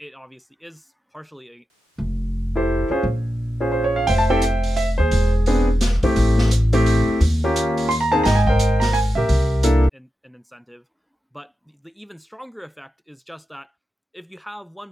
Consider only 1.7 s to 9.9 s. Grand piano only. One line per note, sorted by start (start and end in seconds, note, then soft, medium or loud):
2.56 2.88 E4 soft
2.56 2.88 G4 soft
2.56 2.88 A4 soft
2.56 2.89 C5 medium
2.91 3.02 C#4 medium
2.91 3.02 F4 soft
2.91 3.03 G#4 soft
2.91 3.03 C5 medium
3.60 4.05 C#4 soft
3.60 4.06 F4 soft
3.60 4.06 G#4 soft
3.60 3.70 C5 medium
3.72 3.83 C5 medium
3.84 3.96 C#5 medium
3.96 4.07 F5 medium
4.07 4.31 C5 medium
4.07 4.30 E5 medium
4.07 4.12 G5 medium
4.18 4.23 A5 medium
4.30 4.42 C4 medium
4.30 4.41 E4 medium
4.30 4.42 G4 medium
4.30 4.42 A4 medium
4.30 4.81 C5 medium
4.30 4.75 E5 medium
4.30 4.78 G5 medium
4.77 4.88 E5 medium
4.98 5.44 G#4 soft
4.98 5.31 C5 medium
5.47 5.66 B3 medium
5.47 5.67 C4 medium
5.47 5.67 D4 soft
5.47 5.67 G#4 medium
6.04 6.49 A3 medium
6.04 6.49 C4 soft
6.04 6.49 E4 soft
6.04 6.49 G4 medium
6.73 7.18 A3 medium
6.73 7.18 C4 medium
6.73 7.18 E4 medium
6.73 7.19 G4 medium
7.44 7.88 A#3 medium
7.44 7.88 C#4 medium
7.44 7.89 F4 medium
7.44 7.89 G4 medium
7.89 7.94 C6 medium
8.01 8.13 A#5 medium
8.12 8.24 A#3 medium
8.12 8.24 C4 medium
8.12 8.24 D#4 medium
8.12 8.24 G#4 medium
8.12 8.24 A5 medium
8.24 8.78 D#5 medium
8.24 8.46 G5 medium
8.24 8.35 A#5 medium
8.35 8.40 G#5 medium
8.47 8.99 A#4 medium
8.47 8.98 C5 medium
8.47 8.82 G5 medium
8.80 8.94 A#5 medium
8.93 8.98 G#5 medium
9.15 9.90 G4 medium
9.15 9.90 A#4 soft
9.15 9.90 E5 medium
9.63 9.83 A#3 medium
9.63 9.83 D4 medium
9.63 9.83 E4 medium
9.63 9.83 A4 medium